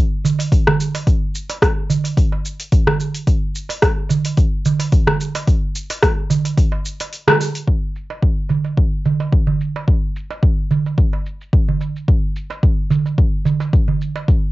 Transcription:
0.25 darbuka dum, shaker
0.39 open hi-hat, darbuka ka, darbuka tek, shaker
0.52 kick, open hi-hat, shaker
0.67 cross-stick, darbuka dum
0.81 shaker
0.95 open hi-hat, darbuka tek, shaker
1.07 kick, open hi-hat, shaker
1.35 shaker
1.50 open hi-hat, darbuka ka, darbuka tek, shaker
1.62 kick, cross-stick, open hi-hat, shaker
1.90 darbuka ka, darbuka dum, shaker
2.04 open hi-hat, darbuka ka, shaker
2.17 kick, open hi-hat, shaker
2.32 darbuka tek
2.45 shaker
2.60 open hi-hat, shaker
2.72 kick, open hi-hat, shaker
2.87 cross-stick, darbuka dum
3.00 shaker
3.15 open hi-hat, shaker
3.27 kick, open hi-hat, shaker
3.55 shaker
3.69 open hi-hat, darbuka ka, darbuka tek, shaker
3.82 kick, cross-stick, open hi-hat, shaker
4.09 darbuka ka, darbuka dum, shaker
4.25 open hi-hat, darbuka ka, shaker
4.37 kick, open hi-hat, shaker
4.65 darbuka dum, shaker
4.80 open hi-hat, darbuka ka, darbuka tek, shaker
4.92 kick, open hi-hat, shaker
5.07 cross-stick, darbuka dum
5.21 shaker
5.35 open hi-hat, darbuka tek, shaker
5.47 kick, open hi-hat, shaker
5.75 shaker
5.90 open hi-hat, darbuka ka, darbuka tek, shaker
6.02 kick, cross-stick, open hi-hat, shaker
6.30 darbuka ka, darbuka dum, shaker
6.45 open hi-hat, darbuka ka, shaker
6.57 kick, open hi-hat, shaker
6.72 darbuka tek
6.85 shaker
7.00 open hi-hat, darbuka tek, shaker
7.13 open hi-hat, shaker
7.27 cross-stick, darbuka dum
7.40 darbuka tek, shaker
7.55 open hi-hat, shaker
7.67 kick, shaker
7.96 shaker
8.10 darbuka ka, darbuka tek, shaker
8.22 kick
8.49 darbuka ka, darbuka dum, shaker
8.65 darbuka ka, shaker
8.78 kick, shaker
9.06 darbuka dum, shaker
9.20 darbuka ka, darbuka tek, shaker
9.33 kick, shaker
9.47 darbuka dum
9.61 shaker
9.76 darbuka tek, shaker
9.88 kick, shaker
10.16 shaker
10.31 darbuka ka, darbuka tek, shaker
10.43 kick, shaker
10.71 darbuka ka, darbuka dum, shaker
10.86 darbuka ka, shaker
10.98 kick, shaker
11.13 darbuka tek
11.26 shaker
11.41 shaker
11.53 kick, shaker
11.68 darbuka dum
11.81 darbuka tek, shaker
11.96 shaker
12.08 kick, shaker
12.36 shaker
12.50 darbuka ka, darbuka tek, shaker
12.63 kick, shaker
12.90 darbuka ka, darbuka dum, shaker
13.06 darbuka ka, shaker
13.18 kick, shaker
13.45 darbuka dum, shaker
13.60 darbuka ka, darbuka tek, shaker
13.73 kick, shaker
13.88 darbuka dum
14.01 shaker
14.16 darbuka tek, shaker
14.28 kick, shaker

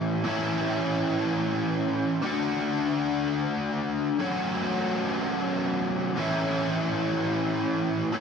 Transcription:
Already playing: A2 E3 A3 C#4 E4
0.24 A2 E3 A3 C#4 E4
2.22 D3 A3 D4 F#4
4.19 F#3 A3 C#4 F#4
6.16 A2 E3 A3 C#4 E4
8.12 A2 E3 A3 C#4 E4

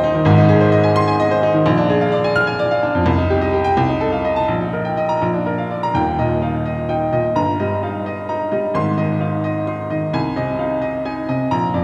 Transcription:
Already playing: D#1 D#2 D#4 G4 C5 D#5 G5 C6
0.04 D#4
0.15 D#3
0.25 G#1 G#2
0.38 D#4
0.49 G#4
0.61 C5
0.72 D#5
0.84 G#5
0.96 C6
1.08 G#5
1.20 D#5
1.31 C5
1.43 D#4
1.54 D#3
1.66 A#1
1.78 D4
1.89 G#4
2.01 F5
2.12 D5
2.24 G#5
2.36 F6
2.47 G#5
2.59 D5
2.71 F5
2.83 D4
2.95 F2
3.06 C2
3.18 D#4
3.30 G4
3.41 D#5
3.53 G4
3.64 G5
3.77 C2
3.89 D#4
4.01 A4
4.12 F5
4.25 D#5
4.36 A5
4.48 A#1
4.60 D#4
4.73 A#4
4.85 G5
4.97 D#5
5.09 A#5
5.22 A#1
5.33 D4
5.46 A#4
5.58 F5
5.71 D5
5.83 A#5
5.94 D#1 D#2 G5
6.19 A#2 D#5
6.42 D#4 F5
6.65 D#5
6.89 D#4 G5
7.13 A#2 D#5
7.35 G1 G2 A#5
7.60 G3 D#5
7.83 D#4 F5
8.06 D#5
8.29 D#4 A#5
8.52 G3 D#5
8.74 G#1 G#2 C6
8.98 D#3 D#5
9.20 D#4 F5
9.44 D#5
9.67 D#4 C6
9.90 D#3 D#5
10.13 C2 G#5
10.36 C3 D#5
10.59 D#4 F5
10.82 D#5
11.05 D#4 G#5
11.29 C3 D#5
11.51 A#1 A#5
11.74 F2 D5

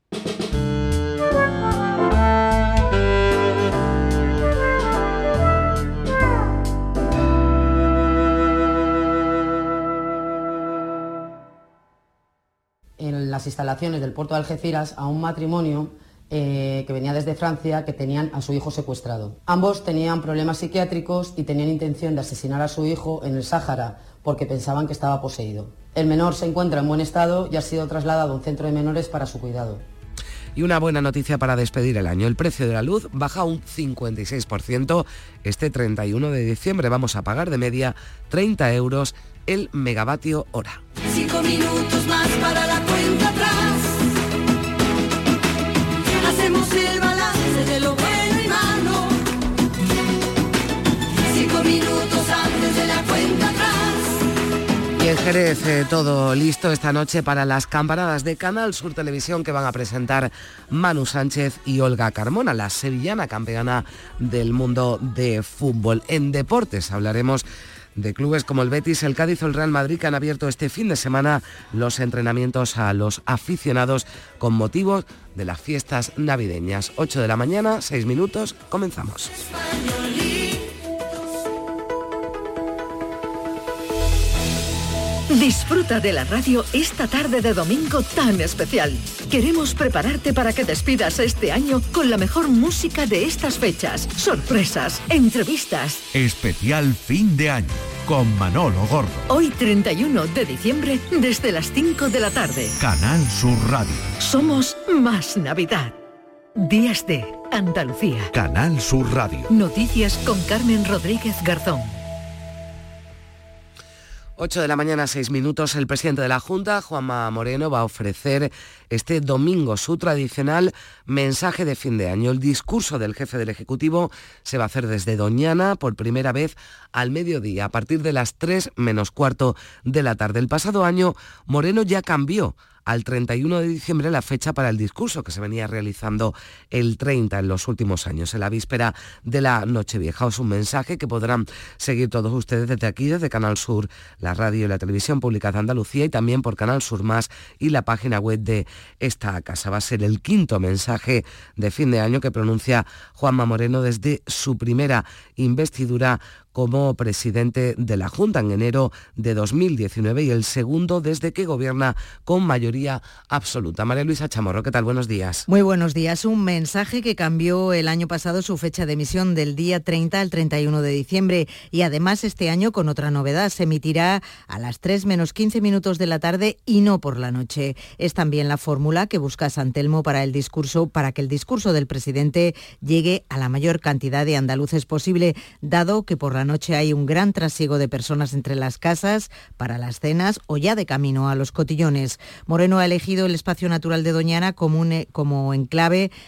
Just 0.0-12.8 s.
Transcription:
0.12 snare
0.25 snare
0.40 snare
0.52 C2 D3, kick, open hi-hat
0.90 E2, closed hi-hat
1.17 D5, open hi-hat
1.30 A1 F3 C4 C#4 F4 G4 C#5, kick, open hi-hat
1.60 A4
1.71 A2 G4, closed hi-hat
1.97 C4 E4 F4 A4
2.10 D2 A3 A4, kick, open hi-hat
2.51 G#1, closed hi-hat
2.77 B4, kick, ride
2.91 G1 G3
3.30 G2 B3 D4 F4 A4, closed hi-hat
3.58 open hi-hat
3.71 C2 D3 B3 D4 E4 G4, kick, open hi-hat
4.11 closed hi-hat
4.38 kick, open hi-hat
4.42 D5
4.52 G1 C5, kick, open hi-hat
4.78 A4, snare
4.92 B3 D4 E4 G4, closed hi-hat
4.96 G4
5.23 D5
5.34 E1 E5, kick, open hi-hat
5.76 closed hi-hat
6.04 C5, snare
6.20 G1 B3 D4 E4 G4, kick, open hi-hat
6.65 closed hi-hat
6.95 C3 B3 D4 E4 G4, open hi-hat
7.05 C3 G3
7.11 C2 E3 B3 D4 E5, kick, crash
7.17 E4
7.43 cymbal swell

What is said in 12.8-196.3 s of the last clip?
en las instalaciones del puerto de Algeciras a un matrimonio eh, que venía desde Francia que tenían a su hijo secuestrado. Ambos tenían problemas psiquiátricos y tenían intención de asesinar a su hijo en el Sáhara porque pensaban que estaba poseído. El menor se encuentra en buen estado y ha sido trasladado a un centro de menores para su cuidado. Y una buena noticia para despedir el año. El precio de la luz baja un 56%. Este 31 de diciembre vamos a pagar de media 30 euros el megavatio hora. Cinco minutos más para la cuenta atrás. Hacemos el balance de lo bueno y malo. Cinco minutos antes de la cuenta atrás. Y en Jerez eh, todo listo esta noche para las campanadas de Canal Sur Televisión que van a presentar Manu Sánchez y Olga Carmona, la sevillana campeona del mundo de fútbol. En deportes hablaremos de clubes como el Betis, el Cádiz o el Real Madrid que han abierto este fin de semana los entrenamientos a los aficionados con motivo de las fiestas navideñas. 8 de la mañana, 6 minutos, comenzamos. Disfruta de la radio esta tarde de domingo tan especial. Queremos prepararte para que despidas este año con la mejor música de estas fechas, sorpresas, entrevistas. Especial fin de año con Manolo Gordo. Hoy 31 de diciembre desde las 5 de la tarde. Canal Sur Radio. Somos más Navidad. Días de Andalucía. Canal Sur Radio. Noticias con Carmen Rodríguez Garzón. 8 de la mañana, 6 minutos, el presidente de la Junta, Juanma Moreno, va a ofrecer este domingo su tradicional mensaje de fin de año. El discurso del jefe del Ejecutivo se va a hacer desde Doñana por primera vez al mediodía, a partir de las 3 menos cuarto de la tarde. El pasado año, Moreno ya cambió al 31 de diciembre la fecha para el discurso que se venía realizando el 30 en los últimos años, en la víspera de la Nochevieja. Es un mensaje que podrán seguir todos ustedes desde aquí, desde Canal Sur, la radio y la televisión pública de Andalucía y también por Canal Sur Más y la página web de esta casa. Va a ser el quinto mensaje de fin de año que pronuncia Juanma Moreno desde su primera investidura como presidente de la Junta en enero de 2019 y el segundo desde que gobierna con mayoría absoluta. María Luisa Chamorro, ¿qué tal? Buenos días. Muy buenos días. Un mensaje que cambió el año pasado su fecha de emisión del día 30 al 31 de diciembre y además este año con otra novedad. Se emitirá a las 3 menos 15 minutos de la tarde y no por la noche. Es también la fórmula que busca Santelmo para el discurso, para que el discurso del presidente llegue a la mayor cantidad de andaluces posible, dado que por la noche hay un gran trasiego de personas entre las casas para las cenas o ya de camino a los cotillones. Moreno ha elegido el espacio natural de Doñana como, como enclave